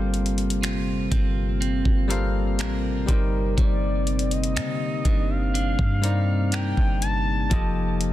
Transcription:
Already playing: 808-style bass G1, analog synth pad C3 A#3 C4 F4, tine electric piano G3 G4 A4 A#4 C5 F5, clean electric guitar G3 C4, soft synth lead C5
0.14 closed hi-hat
0.26 closed hi-hat
0.38 closed hi-hat
0.50 closed hi-hat
0.62 clean electric guitar F4, finger snap, closed hi-hat
1.11 808-style bass G1, clean electric guitar C4, kick, closed hi-hat
1.61 clean electric guitar C4, closed hi-hat
1.85 808-style bass G1, kick
2.08 tine electric piano G3 G4 A4 A#4 C5 F5, clean electric guitar F4, closed hi-hat
2.59 808-style bass A1, clean electric guitar C4 F4 A#4, finger snap, closed hi-hat
3.07 808-style bass G1, tine electric piano G3 D#4 G4 A#4 C5, clean electric guitar G3, soft synth lead A#4, kick, closed hi-hat
3.58 808-style bass G1, clean electric guitar G3, soft synth lead D5, kick, closed hi-hat
4.07 closed hi-hat
4.19 closed hi-hat
4.31 soft synth lead D#5, closed hi-hat
4.43 closed hi-hat
4.56 808-style bass D3, clean electric guitar D#4, finger snap, closed hi-hat
5.05 808-style bass G1, analog synth pad A#3, clean electric guitar D4, kick, closed hi-hat
5.30 soft synth lead F5
5.54 clean electric guitar D4, closed hi-hat
5.79 808-style bass G2, kick
6.02 tine electric piano G3 D#4 G4 A#4 C5 D5, clean electric guitar D#4, closed hi-hat
6.52 clean electric guitar D4 D#4 A#4, soft synth lead G5, finger snap, closed hi-hat
6.77 808-style bass G1, kick
7.02 soft synth lead A5, closed hi-hat
7.49 808-style bass F1, tine electric piano F3 F4 G4 A4 D#5, clean electric guitar F3, kick, closed hi-hat
8.01 closed hi-hat

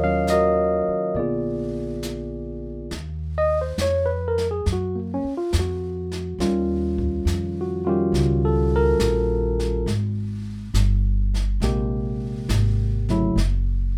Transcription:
Already playing: upright bass D#2, tine electric piano F#3 A#3 D#4 F4 F#4 A#4 C#5 D#5 F5
0.01 tine electric piano D#3 F#3 C#4 F5
0.27 tine electric piano D#5, snare, hi-hat pedal
0.32 tine electric piano F#4 A#4
0.88 muted upright bass stroke
1.14 upright bass A#1, tine electric piano D3 A#3 D5, brush sweep
1.18 tine electric piano B3 F4 G#4
2.03 snare, hi-hat pedal
2.91 upright bass D#2, brush sweep, snare
3.38 tine electric piano D#5
3.61 tine electric piano C5
3.78 upright bass F2, tine electric piano C#5, snare, hi-hat pedal
4.06 tine electric piano B4
4.28 tine electric piano A#4
4.38 snare
4.51 tine electric piano G#4
4.66 upright bass F#2, brush sweep, snare
4.73 tine electric piano F#4
4.95 tine electric piano A#3
5.14 tine electric piano C#4
5.24 muted upright bass stroke
5.37 tine electric piano F4
5.53 upright bass F2, snare, hi-hat pedal
5.59 tine electric piano F#4
6.12 snare
6.38 upright bass D#2, tine electric piano D#3 G3 C#4 F4, brush sweep, snare
6.98 kick
7.25 upright bass F2, snare, hi-hat pedal
7.61 tine electric piano F#4
7.85 tine electric piano D#3 G3 C#4 F4 F#4
7.89 tine electric piano G4
8.12 upright bass C#2, brush sweep, snare
8.45 tine electric piano A4
8.76 tine electric piano A#4
8.99 upright bass A#1, snare, hi-hat pedal
9.59 snare
9.86 upright bass G#1, brush sweep, snare
10.74 upright bass G1, snare, hi-hat pedal
11.34 snare
11.60 upright bass A#1, tine electric piano C3 G#3 A#3 G4, brush sweep, snare
12.48 upright bass G#1, snare, hi-hat pedal
13.09 tine electric piano C#3 F#3 A3 E4, snare
13.36 upright bass F#1, brush sweep, snare

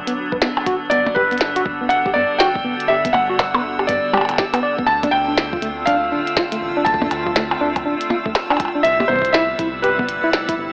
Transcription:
Already playing: ambient pad D3 F#3 B3 D4, synth texture E6
0.07 tine electric piano B3, closed hi-hat
0.32 analog synth bass F#1, tine electric piano B4, kick
0.42 tine electric piano B3, snare, closed hi-hat
0.57 percussion blips
0.66 tine electric piano F#4, kick, closed hi-hat
0.90 analog synth bass G1, ambient pad G3 B3, tine electric piano B3, felt piano D5, closed hi-hat
1.07 percussion blips
1.15 analog synth bass G1, tine electric piano G4, felt piano B4, kick
1.31 tine electric piano B3, closed hi-hat
1.38 snare, closed hi-hat
1.56 tine electric piano F#4, closed hi-hat
1.66 analog synth bass G1, kick
1.81 tine electric piano B3
1.89 felt piano F#5, closed hi-hat
2.06 tine electric piano G4, kick
2.14 analog synth bass G2, tine electric piano B3, felt piano D5
2.39 tine electric piano F#4, felt piano G5, snare, closed hi-hat
2.55 kick
2.65 analog synth bass D1, tine electric piano B3
2.80 closed hi-hat
2.88 analog synth bass G1, tine electric piano G4, felt piano E5
3.05 tine electric piano B3, kick, closed hi-hat
3.13 analog synth bass G1, felt piano F#5, percussion blips
3.30 tine electric piano F#4
3.39 kick, snare, closed hi-hat
3.54 tine electric piano B3, percussion blips
3.64 analog synth bass G1
3.79 tine electric piano G4, percussion blips
3.87 analog synth bass G2, tine electric piano B3, felt piano D5, kick, closed hi-hat
4.13 tine electric piano G4, percussion blips
4.17 percussion blips
4.21 percussion blips
4.25 closed hi-hat, percussion blips
4.29 analog synth bass D1, percussion blips
4.31 percussion blips
4.34 percussion blips
4.36 tine electric piano G4, kick, snare, percussion blips
4.54 tine electric piano B3, closed hi-hat, percussion blips
4.63 tine electric piano D5
4.78 tine electric piano B3, kick
4.86 analog synth bass D2, ambient pad A3 C4 F4, felt piano A5
5.03 tine electric piano D4, kick, closed hi-hat, percussion blips
5.11 analog synth bass D2, felt piano G5
5.28 tine electric piano D4
5.38 snare, closed hi-hat
5.53 tine electric piano F4, kick
5.62 analog synth bass D2, tine electric piano A3, closed hi-hat
5.86 tine electric piano D4, felt piano F5, kick, closed hi-hat
6.12 analog synth bass D1, tine electric piano D4
6.27 closed hi-hat
6.37 tine electric piano F4, kick, snare
6.52 tine electric piano A3, closed hi-hat
6.61 analog synth bass A1
6.77 tine electric piano D4
6.85 analog synth bass D2, felt piano A5, kick, closed hi-hat
6.94 kick
7.02 tine electric piano D4, kick, percussion blips
7.06 kick
7.11 analog synth bass D2, closed hi-hat, percussion blips
7.26 tine electric piano F4, kick
7.36 tine electric piano A3, snare, closed hi-hat
7.51 percussion blips
7.61 analog synth bass D2, tine electric piano D4
7.76 kick, closed hi-hat, percussion blips
7.86 analog synth bass D1, tine electric piano D4
8.01 closed hi-hat
8.10 tine electric piano F4, percussion blips
8.26 analog synth bass A1, tine electric piano A3, kick
8.35 snare, closed hi-hat
8.50 tine electric piano D4, percussion blips
8.57 kick, closed hi-hat, percussion blips
8.60 percussion blips
8.65 percussion blips
8.68 percussion blips
8.75 tine electric piano D4
8.83 analog synth bass C2, ambient pad C3 G3 B3 E4, felt piano E5, closed hi-hat
9.00 tine electric piano G4, percussion blips
9.08 analog synth bass C2, tine electric piano B3, felt piano C5, kick
9.13 kick
9.16 kick
9.19 kick
9.22 kick, closed hi-hat
9.33 tine electric piano E4, felt piano E5, snare
9.59 analog synth bass C2, tine electric piano E4, kick, closed hi-hat
9.82 tine electric piano G4, felt piano B4, closed hi-hat
9.99 tine electric piano B3, kick
10.09 analog synth bass G1, closed hi-hat
10.24 tine electric piano E4
10.33 snare
10.49 tine electric piano E4, kick, closed hi-hat
10.58 analog synth bass G1

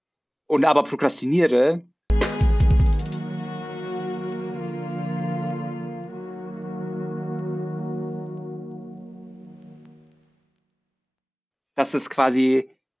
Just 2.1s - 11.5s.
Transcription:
Already playing: string section D#3 G#3 B3 G#4, downlifter
2.21 snare, clap, closed hi-hat
2.41 kick, closed hi-hat
2.60 kick, closed hi-hat
2.71 kick
2.80 kick, closed hi-hat
2.86 closed hi-hat
2.93 closed hi-hat
2.99 string section F#3 A#3 F#4, closed hi-hat
3.06 closed hi-hat
3.12 closed hi-hat
4.55 string section D3 F3 F4
6.11 string section D#3 F#3 A#3 F#4

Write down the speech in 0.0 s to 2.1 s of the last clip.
und aber prokrastiniere,